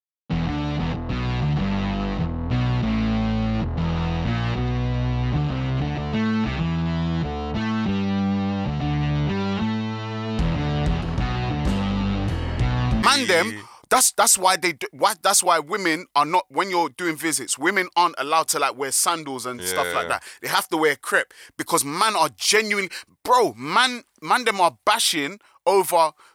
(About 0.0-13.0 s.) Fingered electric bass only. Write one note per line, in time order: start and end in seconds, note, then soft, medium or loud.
0.32 0.46 E1 medium
0.48 0.77 D2 medium
0.80 0.94 E1 loud
0.95 1.09 E1 medium
1.11 1.40 B1 loud
1.43 1.57 D2 loud
1.58 2.17 G1 medium
2.21 2.50 E1 medium
2.52 2.81 B1 loud
2.83 3.58 A1 medium
3.61 3.76 E1 medium
3.78 4.21 E1 medium
4.25 4.54 A#1 loud
4.56 5.31 B1 loud
5.35 5.49 D2 medium
5.50 5.79 C2 loud
5.82 5.97 D2 loud
5.98 6.12 D2 medium
6.14 6.43 A2 loud
6.46 6.60 C2 loud
6.62 7.20 E2 medium
7.24 7.53 D2 medium
7.56 7.85 A2 loud
7.88 8.62 G2 loud
8.67 8.81 D2 medium
8.83 9.26 D2 medium
9.30 9.59 G2 medium
9.61 10.36 A2 medium
10.39 10.54 E1 medium
10.56 10.85 D2 loud
10.87 11.01 E1 loud
11.03 11.17 E1 medium
11.18 11.47 B1 loud
11.51 11.65 D2 medium
11.65 12.24 G1 loud
12.30 12.59 E1 medium
12.59 12.89 B1 loud
12.92 13.03 A1 medium